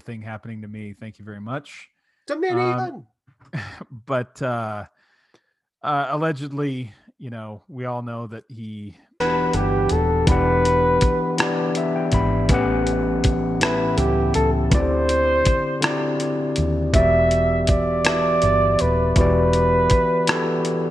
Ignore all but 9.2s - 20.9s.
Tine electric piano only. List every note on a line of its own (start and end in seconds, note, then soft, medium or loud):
9.20 10.27 E3 medium
9.20 10.28 B3 medium
9.20 10.28 D4 medium
9.20 12.51 F#4 soft
9.20 9.26 G4 medium
9.20 10.32 F#5 medium
9.26 10.23 G4 soft
10.27 11.28 E3 medium
10.27 11.29 B3 medium
10.27 11.29 D4 medium
10.31 11.30 G4 medium
10.31 11.31 F#5 medium
11.37 12.39 E3 medium
11.37 12.40 B3 medium
11.37 12.41 D4 medium
11.42 12.41 G4 medium
11.42 12.42 D5 medium
11.77 11.94 E5 medium
11.96 12.12 G5 medium
12.14 12.48 B5 medium
12.49 13.51 A2 medium
12.49 13.51 E3 medium
12.49 13.52 B3 medium
12.49 13.52 C#4 medium
12.49 13.53 G4 medium
12.54 13.53 F#5 medium
13.60 14.62 A2 medium
13.60 14.62 E3 soft
13.60 14.63 B3 medium
13.60 14.63 C#4 medium
13.60 14.63 G4 soft
13.64 14.64 E5 medium
14.70 15.72 D3 medium
14.70 15.73 C4 medium
14.70 15.73 E4 medium
14.70 14.79 F#4 soft
14.75 15.75 D5 medium
14.80 15.77 G4 medium
15.81 16.83 D3 medium
15.81 16.84 C4 medium
15.81 16.84 E4 medium
15.81 15.90 F#4 soft
15.85 16.85 D5 medium
15.90 16.88 G4 medium
16.93 17.95 E3 medium
16.93 17.96 B3 medium
16.93 17.96 F#4 medium
16.93 17.97 G4 medium
16.98 17.97 D5 medium
18.04 19.06 E3 medium
18.04 19.07 B3 soft
18.04 19.07 F#4 medium
18.04 19.08 G4 medium
18.09 19.08 E5 medium
19.16 20.18 E3 medium
19.16 20.18 B3 medium
19.16 20.19 F#4 medium
19.16 20.19 G4 medium
19.21 20.20 D5 medium
20.27 20.91 E3 medium
20.27 20.91 B3 medium
20.27 20.91 F#4 medium
20.27 20.91 G4 medium
20.32 20.91 A4 medium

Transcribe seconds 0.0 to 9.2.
thing happening to me. Thank you very much. Dominion. Um, but uh, uh, allegedly, you know, we all know that he